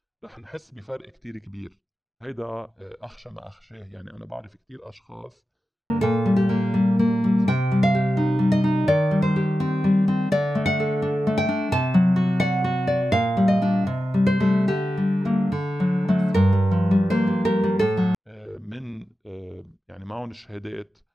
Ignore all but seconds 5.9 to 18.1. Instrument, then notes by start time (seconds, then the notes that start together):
nylon-string guitar
Already playing: D3 A#3 A#4
6.01 A#2 A4
6.26 G3
6.36 G4
6.49 A#3
6.74 G3
6.99 A#3
7.24 G3
7.48 C3 G5
7.71 G3
7.83 F5
7.95 G4
8.17 D#4
8.39 G3
8.52 D#5
8.64 D#4
8.88 D#3 D5
9.11 G3
9.22 C5
9.36 G4
9.60 C4
9.84 G3
10.08 C4
10.32 D3 D5
10.55 A3
10.66 F#5
10.80 A4
11.02 D4
11.27 A3
11.38 G5
11.49 D4
11.72 C3 A5
11.94 F#3
12.16 F#4
12.40 D5 F#5
12.64 F#4
12.87 D5
13.12 A#2 F5
13.37 G3
13.48 D#5
13.61 G3 D4
13.87 C3
14.14 G3
14.27 C5
14.40 G3 A3
14.68 D3 G4
14.97 G3
15.25 G3 A#3
15.52 D3
15.80 F#3
16.08 F#3 A3
16.34 G2 A#4
16.53 G3
16.71 F3
16.91 G3
17.10 A#3 C5
17.27 G3
17.45 G4 A#4
17.64 G3
17.79 A2 A4
17.97 F#3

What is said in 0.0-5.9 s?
رح نحس بفرق كتير كبير. هيدا أخشى ما أخشاه. يعني أنا بعرف كتير أشخاص